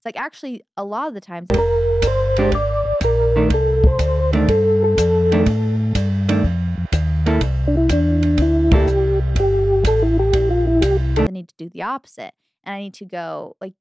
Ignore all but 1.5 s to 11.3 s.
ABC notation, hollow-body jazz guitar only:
X:1
M:4/4
L:1/8
Q:"Swing" 1/4=123
K:Cdor
V:1 name="Hollow-body jazz guitar"
z3 [_A,DG] z3 [E,=A,D] | z3 [E,A,D] z3 [E,A,D] | z3 [E,A,D] z3 [B,=EA] | z4 z [B,=EA] z2 |
z6 z [E,A,D] |]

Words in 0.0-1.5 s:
like actually a lot of the times